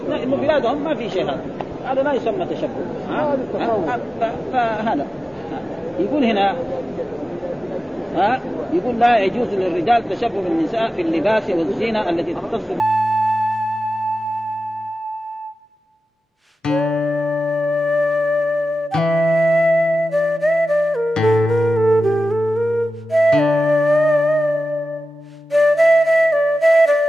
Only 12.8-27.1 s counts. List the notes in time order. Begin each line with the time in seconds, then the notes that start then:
Already playing: A2 A5
16.65 D3
16.69 D5
18.91 E3 G5
18.98 E5
20.11 D5
20.40 E5
20.68 D5
20.95 A#4
21.16 A2
21.21 A4
21.48 A#4
21.76 A4
22.03 G4
22.31 A4
22.56 A#4
23.11 E5
23.32 D3
23.39 D5
23.96 D#5
24.11 D5
24.27 D#5
24.43 D5
25.52 D5
25.77 E5
26.05 E5
26.32 D5
26.61 E5
26.87 D5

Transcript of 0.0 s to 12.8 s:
إنه بلادهم ما في شيء هذا. هذا ما يسمى تشبه. آه. فهذا. يقول هنا ها؟ يقول لا يجوز للرجال التشبه بالنساء في اللباس والزينة التي تختص